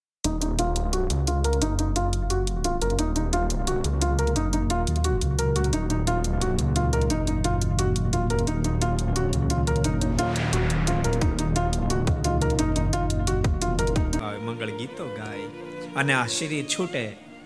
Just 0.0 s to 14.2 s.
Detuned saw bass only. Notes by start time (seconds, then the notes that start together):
0.24 D#1
1.10 C#2
1.61 F#1
1.96 F#1
2.81 F#1
2.99 D#1
3.84 C#2
4.36 F#1
4.70 D#1
4.87 D#2
5.21 C#2
5.73 D#1
6.59 C#2
7.10 F#1
7.44 F#1
8.04 F1
8.30 F#1
8.47 D#1
9.33 C#2
9.84 F#1
10.53 D#1
11.04 D#1
11.21 D#1
12.07 C#2
12.59 F#1
12.93 F#1
13.53 F1
13.79 F#1
13.96 D#1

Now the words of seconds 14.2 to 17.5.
આવે, મંગળ ગીતો ગાય, અને આ શરીર છૂટે